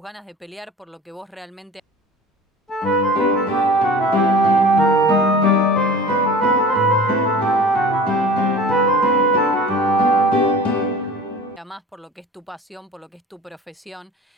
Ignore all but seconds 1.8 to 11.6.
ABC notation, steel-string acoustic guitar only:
X:1
M:3/4
L:1/8
Q:"Swing" 1/4=184
K:G
V:1 name="Steel-string acoustic guitar"
z6 | G,,2 [A,B,DG] z [A,B,DG] z | C,2 [G,CEG] z [G,CEG] z | _E,2 [G,_B,_EG] z [G,B,EG] z |
D,2 [A,CDF] z [A,CDF] z | A,,2 [A,CEA] z [A,CEA] z | C,2 [G,CEG] z [G,CEG] z | D,2 [A,CDF] z [A,CDF] z |
G,,2 [A,B,DG] z [A,B,DG] z | [A,B,DG] z4 z |]